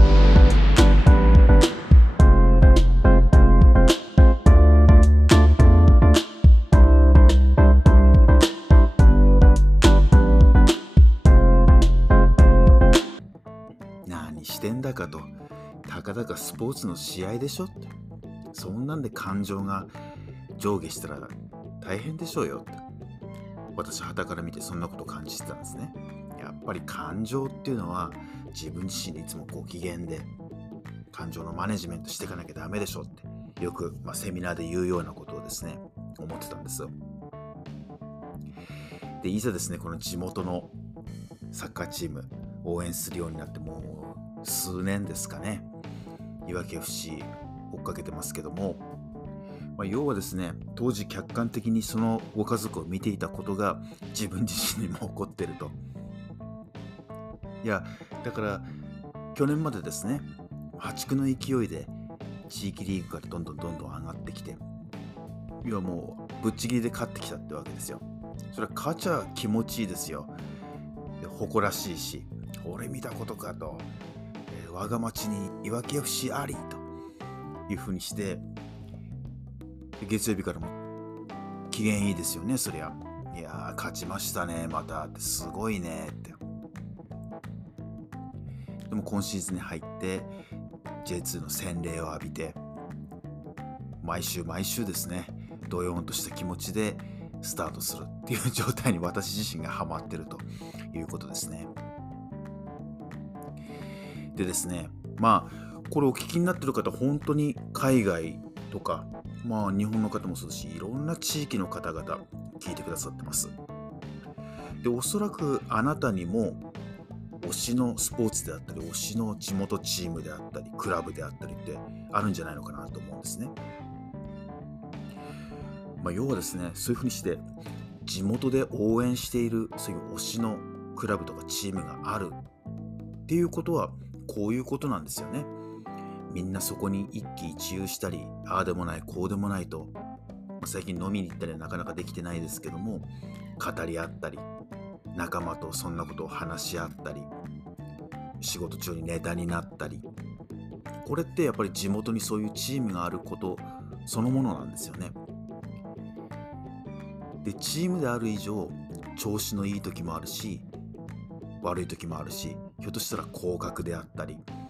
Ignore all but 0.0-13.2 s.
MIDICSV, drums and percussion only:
0, 0, Header, 1, 2, 480
1, 0, Start_track
1, 0, Tempo, 566038
1, 1864, Time_signature, 4, 2, 24, 8
1, 11184, End_track
2, 0, Start_track
2, 0, Title_t, "Drums"
2, 305, Note_on_c, 9, 36, 85
2, 390, Note_off_c, 9, 36, 0
2, 427, Note_on_c, 9, 42, 80
2, 512, Note_off_c, 9, 42, 0
2, 658, Note_on_c, 9, 39, 93
2, 665, Note_on_c, 9, 38, 121
2, 743, Note_off_c, 9, 39, 0
2, 749, Note_off_c, 9, 38, 0
2, 904, Note_on_c, 9, 36, 91
2, 904, Note_on_c, 9, 42, 68
2, 989, Note_off_c, 9, 36, 0
2, 989, Note_off_c, 9, 42, 0
2, 1145, Note_on_c, 9, 36, 87
2, 1230, Note_off_c, 9, 36, 0
2, 1377, Note_on_c, 9, 39, 86
2, 1384, Note_on_c, 9, 38, 111
2, 1385, Note_on_c, 9, 42, 74
2, 1462, Note_off_c, 9, 39, 0
2, 1468, Note_off_c, 9, 38, 0
2, 1469, Note_off_c, 9, 42, 0
2, 1622, Note_on_c, 9, 36, 89
2, 1707, Note_off_c, 9, 36, 0
2, 1864, Note_on_c, 9, 36, 118
2, 1864, Note_on_c, 9, 42, 87
2, 1949, Note_off_c, 9, 36, 0
2, 1949, Note_off_c, 9, 42, 0
2, 2225, Note_on_c, 9, 36, 87
2, 2310, Note_off_c, 9, 36, 0
2, 2344, Note_on_c, 9, 38, 59
2, 2347, Note_on_c, 9, 42, 78
2, 2429, Note_off_c, 9, 38, 0
2, 2432, Note_off_c, 9, 42, 0
2, 2825, Note_on_c, 9, 36, 88
2, 2825, Note_on_c, 9, 42, 72
2, 2910, Note_off_c, 9, 36, 0
2, 2910, Note_off_c, 9, 42, 0
2, 3066, Note_on_c, 9, 36, 86
2, 3150, Note_off_c, 9, 36, 0
2, 3298, Note_on_c, 9, 39, 88
2, 3305, Note_on_c, 9, 38, 112
2, 3306, Note_on_c, 9, 42, 71
2, 3383, Note_off_c, 9, 39, 0
2, 3390, Note_off_c, 9, 38, 0
2, 3390, Note_off_c, 9, 42, 0
2, 3542, Note_on_c, 9, 36, 85
2, 3627, Note_off_c, 9, 36, 0
2, 3784, Note_on_c, 9, 36, 117
2, 3784, Note_on_c, 9, 42, 88
2, 3869, Note_off_c, 9, 36, 0
2, 3869, Note_off_c, 9, 42, 0
2, 4145, Note_on_c, 9, 36, 91
2, 4230, Note_off_c, 9, 36, 0
2, 4267, Note_on_c, 9, 42, 78
2, 4352, Note_off_c, 9, 42, 0
2, 4499, Note_on_c, 9, 39, 95
2, 4505, Note_on_c, 9, 38, 114
2, 4583, Note_off_c, 9, 39, 0
2, 4590, Note_off_c, 9, 38, 0
2, 4745, Note_on_c, 9, 36, 94
2, 4746, Note_on_c, 9, 42, 70
2, 4830, Note_off_c, 9, 36, 0
2, 4831, Note_off_c, 9, 42, 0
2, 4986, Note_on_c, 9, 36, 90
2, 5071, Note_off_c, 9, 36, 0
2, 5219, Note_on_c, 9, 39, 85
2, 5225, Note_on_c, 9, 38, 106
2, 5226, Note_on_c, 9, 42, 72
2, 5303, Note_off_c, 9, 39, 0
2, 5310, Note_off_c, 9, 38, 0
2, 5311, Note_off_c, 9, 42, 0
2, 5463, Note_on_c, 9, 36, 85
2, 5548, Note_off_c, 9, 36, 0
2, 5705, Note_on_c, 9, 36, 120
2, 5705, Note_on_c, 9, 42, 91
2, 5790, Note_off_c, 9, 36, 0
2, 5790, Note_off_c, 9, 42, 0
2, 6066, Note_on_c, 9, 36, 91
2, 6151, Note_off_c, 9, 36, 0
2, 6185, Note_on_c, 9, 37, 60
2, 6185, Note_on_c, 9, 38, 61
2, 6188, Note_on_c, 9, 42, 77
2, 6270, Note_off_c, 9, 37, 0
2, 6270, Note_off_c, 9, 38, 0
2, 6273, Note_off_c, 9, 42, 0
2, 6665, Note_on_c, 9, 36, 88
2, 6665, Note_on_c, 9, 42, 69
2, 6750, Note_off_c, 9, 36, 0
2, 6750, Note_off_c, 9, 42, 0
2, 6906, Note_on_c, 9, 36, 81
2, 6991, Note_off_c, 9, 36, 0
2, 7139, Note_on_c, 9, 39, 85
2, 7145, Note_on_c, 9, 37, 90
2, 7145, Note_on_c, 9, 38, 113
2, 7146, Note_on_c, 9, 42, 72
2, 7224, Note_off_c, 9, 39, 0
2, 7230, Note_off_c, 9, 37, 0
2, 7230, Note_off_c, 9, 38, 0
2, 7231, Note_off_c, 9, 42, 0
2, 7383, Note_on_c, 9, 36, 88
2, 7468, Note_off_c, 9, 36, 0
2, 7625, Note_on_c, 9, 36, 112
2, 7625, Note_on_c, 9, 42, 91
2, 7709, Note_off_c, 9, 42, 0
2, 7710, Note_off_c, 9, 36, 0
2, 7986, Note_on_c, 9, 36, 87
2, 8070, Note_off_c, 9, 36, 0
2, 8108, Note_on_c, 9, 42, 78
2, 8193, Note_off_c, 9, 42, 0
2, 8338, Note_on_c, 9, 39, 95
2, 8345, Note_on_c, 9, 38, 116
2, 8423, Note_off_c, 9, 39, 0
2, 8430, Note_off_c, 9, 38, 0
2, 8585, Note_on_c, 9, 36, 89
2, 8585, Note_on_c, 9, 42, 69
2, 8670, Note_off_c, 9, 36, 0
2, 8670, Note_off_c, 9, 42, 0
2, 8826, Note_on_c, 9, 36, 87
2, 8910, Note_off_c, 9, 36, 0
2, 9059, Note_on_c, 9, 39, 86
2, 9065, Note_on_c, 9, 38, 115
2, 9066, Note_on_c, 9, 42, 75
2, 9143, Note_off_c, 9, 39, 0
2, 9150, Note_off_c, 9, 38, 0
2, 9151, Note_off_c, 9, 42, 0
2, 9302, Note_on_c, 9, 36, 90
2, 9387, Note_off_c, 9, 36, 0
2, 9544, Note_on_c, 9, 36, 118
2, 9544, Note_on_c, 9, 42, 89
2, 9629, Note_off_c, 9, 36, 0
2, 9629, Note_off_c, 9, 42, 0
2, 9905, Note_on_c, 9, 36, 90
2, 9990, Note_off_c, 9, 36, 0
2, 10023, Note_on_c, 9, 38, 60
2, 10026, Note_on_c, 9, 42, 77
2, 10108, Note_off_c, 9, 38, 0
2, 10111, Note_off_c, 9, 42, 0
2, 10504, Note_on_c, 9, 36, 91
2, 10504, Note_on_c, 9, 42, 68
2, 10589, Note_off_c, 9, 36, 0
2, 10589, Note_off_c, 9, 42, 0
2, 10745, Note_on_c, 9, 36, 87
2, 10830, Note_off_c, 9, 36, 0
2, 10976, Note_on_c, 9, 39, 90
2, 10983, Note_on_c, 9, 38, 110
2, 10984, Note_on_c, 9, 42, 74
2, 11061, Note_off_c, 9, 39, 0
2, 11068, Note_off_c, 9, 38, 0
2, 11069, Note_off_c, 9, 42, 0
2, 11184, End_track
0, 0, End_of_file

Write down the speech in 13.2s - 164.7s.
何してんだかと、たかだかスポーツの試合でしょって、そんなんで感情が上下したら大変でしょうよって、私、旗から見てそんなこと感じてたんですね。っぱり感情っていうのは自分自身でいつもご機嫌で感情のマネジメントしていかなきゃダメでしょってよく、まあ、セミナーで言うようなことをですね思ってたんですよ。でいざですねこの地元のサッカーチーム応援するようになってもう数年ですかね いわき FC 追っかけてますけども、まあ、要はですね当時客観的にそのご家族を見ていたことが自分自身にも起こってると。いや、だから、去年までですね、破竹の勢いで、地域リーグからどんどんどんどん上がってきて、要はもう、ぶっちぎりで勝ってきたってわけですよ。それは勝ちゃ気持ちいいですよ。誇らしいし、俺見たことかと、えー我が町にいわき FC ありと いうふうにして、月曜日からも機嫌いいですよね、そりゃ。いやー、勝ちましたね、またって、すごいねって。でも今シーズンに入って J2 の洗礼を浴びて 毎週毎週ですねどよんとした気持ちでスタートするっていう状態に私自身がハマってるということですね。でですねまあこれお聞きになってる方本当に海外とかまあ日本の方もそうですしいろんな地域の方々聞いてくださってます。でおそらくあなたにも推しのスポーツであったり推しの地元チームであったりクラブであったりってあるんじゃないのかなと思うんですね。まあ、要はですねそういうふうにして地元で応援しているそういう推しのクラブとかチームがあるっていうことはこういうことなんですよね。みんなそこに一喜一憂したりああでもないこうでもないと、まあ、最近飲みに行ったりはなかなかできてないですけども語り合ったり仲間とそんなことを話し合ったり仕事中にネタになったりこれってやっぱり地元にそういうチームがあることそのものなんですよね。でチームである以上調子のいい時もあるし悪い時もあるしひょっとしたら降格であったり、